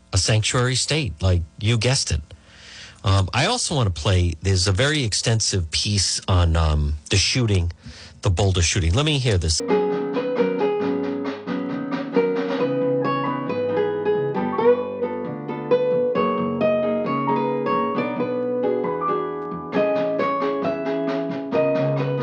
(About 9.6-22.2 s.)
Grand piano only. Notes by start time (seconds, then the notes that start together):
Already playing: E5 A5 B5
13.01 G#5
13.24 B5
14.36 A5
14.52 C#6
17.27 A#5
18.84 B5
19.01 D6
19.74 G#5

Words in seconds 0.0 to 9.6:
a sanctuary state, like you guessed it. Um, I also want to play, there's a very extensive piece on um, the shooting the Boulder shooting. Let me hear this.